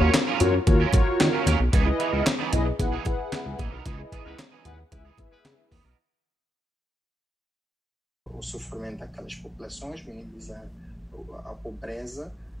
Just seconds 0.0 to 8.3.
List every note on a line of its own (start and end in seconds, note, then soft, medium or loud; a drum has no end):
0.00 0.10 D#2 loud
0.00 0.12 F#3 medium
0.00 0.12 C#4 medium
0.00 0.13 F4 medium
0.00 0.12 F4 medium
0.00 0.13 F#4 medium
0.00 0.13 A#4 medium
0.00 0.13 C#5 loud
0.00 0.11 C#5 medium
0.14 muted clean electric guitar stroke soft
0.14 snare loud
0.14 clap loud
0.14 closed hi-hat medium
0.14 high conga medium
0.27 0.39 F#3 medium
0.27 0.40 C#4 medium
0.27 0.40 F4 medium
0.27 0.40 A#4 medium
0.40 0.59 F#2 loud
0.40 0.54 F4 loud
0.40 0.54 F#4 medium
0.40 0.54 A#4 medium
0.40 0.55 C#5 loud
0.40 muted clean electric guitar stroke medium
0.40 closed hi-hat medium
0.40 low conga medium
0.54 muted clean electric guitar stroke medium
0.66 0.86 D#2 medium
0.66 0.80 F4 medium
0.66 0.80 F#4 medium
0.66 0.81 A#4 medium
0.66 0.81 C#5 loud
0.66 muted clean electric guitar stroke soft
0.66 kick loud
0.66 closed hi-hat medium
0.66 muted conga soft
0.80 0.92 F#3 medium
0.80 0.93 C#4 medium
0.80 0.93 F4 medium
0.80 0.93 A#4 medium
0.93 1.47 F4 loud
0.93 1.48 F#4 medium
0.93 1.48 A#4 medium
0.93 1.48 C#5 loud
0.93 muted clean electric guitar stroke soft
0.93 kick loud
0.93 closed hi-hat medium
0.93 muted conga soft
0.93 low conga medium
1.07 muted clean electric guitar stroke soft
1.20 1.29 D#3 medium
1.20 muted clean electric guitar stroke soft
1.20 snare loud
1.20 clap medium
1.20 closed hi-hat medium
1.20 high conga medium
1.33 1.45 F#3 medium
1.33 1.45 C#4 medium
1.33 1.44 F4 medium
1.33 1.44 A#4 medium
1.46 1.56 D#2 loud
1.46 1.60 F#3 medium
1.46 1.60 C#4 medium
1.46 1.59 F4 medium
1.46 1.58 A#4 medium
1.46 closed hi-hat medium
1.46 high conga medium
1.59 1.69 B1 medium
1.59 muted clean electric guitar stroke medium
1.72 1.92 C#2 loud
1.72 1.87 E3 medium
1.72 1.87 B3 medium
1.72 1.87 D#4 medium
1.72 1.88 G#4 medium
1.72 kick loud
1.72 closed hi-hat loud
1.72 muted conga soft
1.85 2.25 E4 medium
1.85 2.25 G#4 medium
1.85 2.25 B4 medium
1.85 2.25 D#5 loud
1.99 2.10 E3 medium
1.99 2.11 B3 medium
1.99 2.11 D#4 medium
1.99 2.11 G#4 medium
1.99 closed hi-hat medium
2.12 2.22 C#2 medium
2.12 2.25 E3 medium
2.12 2.24 B3 medium
2.12 2.24 D#4 medium
2.12 2.24 A#4 medium
2.26 muted clean electric guitar stroke soft
2.26 snare loud
2.26 clap loud
2.26 closed hi-hat loud
2.26 high conga medium
2.39 2.51 E3 medium
2.39 2.52 B3 medium
2.39 2.52 D#4 medium
2.39 2.52 G#4 medium
2.52 2.72 B1 medium
2.52 2.66 E4 medium
2.52 2.66 G#4 medium
2.52 2.67 B4 medium
2.52 2.67 D#5 loud
2.52 muted clean electric guitar stroke soft
2.52 closed hi-hat medium
2.52 low conga medium
2.66 muted clean electric guitar stroke medium
2.79 2.98 B1 loud
2.79 2.93 E4 medium
2.79 2.93 G#4 medium
2.79 2.93 B4 medium
2.79 2.94 F#5 loud
2.79 muted clean electric guitar stroke soft
2.79 kick loud
2.79 closed hi-hat medium
2.79 muted conga medium
2.92 3.04 E3 medium
2.92 3.05 B3 medium
2.92 3.05 D#4 medium
2.92 3.06 G#4 medium
3.05 3.60 E4 medium
3.05 3.60 G#4 medium
3.05 3.60 B4 medium
3.05 3.60 F#5 loud
3.05 muted clean electric guitar stroke medium
3.05 kick loud
3.05 closed hi-hat medium
3.05 muted conga soft
3.19 muted clean electric guitar stroke soft
3.32 muted clean electric guitar stroke soft
3.32 snare loud
3.32 clap medium
3.32 closed hi-hat medium
3.32 high conga medium
3.46 3.55 C#2 medium
3.46 muted clean electric guitar stroke soft
3.59 3.69 A#1 medium
3.59 3.72 E3 medium
3.59 3.72 B3 medium
3.59 3.71 D#4 medium
3.59 3.72 G#4 medium
3.59 kick loud
3.59 closed hi-hat medium
3.59 high conga medium
3.72 3.82 B1 loud
3.72 3.84 E3 medium
3.72 3.84 B3 medium
3.72 3.83 D#4 medium
3.72 3.83 A#4 medium
3.85 4.05 C#2 loud
3.85 3.99 E3 medium
3.85 4.00 B3 medium
3.85 4.00 D#4 medium
3.85 4.00 G#4 medium
3.85 kick loud
3.85 closed hi-hat medium
3.85 muted conga medium
3.98 4.37 E4 medium
3.98 4.38 G#4 medium
3.98 4.38 B4 medium
3.98 4.38 D#5 medium
4.12 4.23 E3 medium
4.12 4.23 B3 medium
4.12 4.24 D#4 medium
4.12 4.24 G#4 medium
4.12 kick medium
4.12 closed hi-hat medium
4.25 4.35 C#2 medium
4.25 4.37 E3 medium
4.25 4.37 G#3 medium
4.25 4.37 B3 medium
4.25 4.37 D#4 medium
4.25 4.37 E4 medium
4.25 4.36 A#4 medium
4.25 4.37 B4 medium
4.38 muted clean electric guitar stroke soft
4.38 snare loud
4.38 clap loud
4.38 closed hi-hat medium
4.38 high conga medium
4.51 4.64 E3 medium
4.51 4.64 B3 medium
4.51 4.65 D#4 medium
4.51 4.65 G#4 medium
4.65 4.84 D#2 medium
4.65 4.77 G#3 medium
4.65 4.77 B3 medium
4.65 4.79 E4 medium
4.65 4.77 E4 medium
4.65 4.79 G#4 medium
4.65 4.79 B4 medium
4.65 4.77 B4 medium
4.65 4.80 F#5 loud
4.65 muted clean electric guitar stroke medium
4.65 closed hi-hat medium
4.65 low conga medium
4.78 muted clean electric guitar stroke soft
4.91 5.11 C#2 loud
4.91 5.03 G#3 medium
4.91 5.03 B3 medium
4.91 5.05 E4 loud
4.91 5.03 E4 medium
4.91 5.06 G#4 medium
4.91 5.06 B4 medium
4.91 5.03 B4 medium
4.91 5.06 E5 loud
4.91 muted clean electric guitar stroke soft
4.91 kick loud
4.91 closed hi-hat medium
4.91 muted conga medium
5.05 5.17 E3 medium
5.05 5.17 B3 medium
5.05 5.18 D#4 medium
5.05 5.18 G#4 medium
5.18 5.72 E4 medium
5.18 5.72 G#4 medium
5.18 5.73 B4 medium
5.18 5.73 E5 medium
5.18 kick loud
5.18 closed hi-hat medium
5.18 muted conga medium
5.18 low conga medium
5.31 5.48 G#3 medium
5.31 5.48 B3 loud
5.31 5.48 E4 medium
5.31 5.48 B4 loud
5.31 muted clean electric guitar stroke medium
5.44 5.54 C#3 loud
5.44 muted clean electric guitar stroke soft
5.44 snare loud
5.44 clap medium
5.44 closed hi-hat medium
5.44 high conga medium
5.58 muted clean electric guitar stroke medium
5.71 5.81 D#2 medium
5.71 5.85 E3 medium
5.71 5.84 B3 medium
5.71 5.84 D#4 medium
5.71 5.84 G#4 medium
5.71 kick medium
5.71 open hi-hat medium
5.71 high conga medium
5.84 5.94 B1 loud
5.84 5.96 E3 soft
5.84 5.96 B3 medium
5.84 5.96 D#4 medium
5.84 5.95 A#4 medium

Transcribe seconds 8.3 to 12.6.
o sofrimento daquelas populações, minimizar a, pobreza,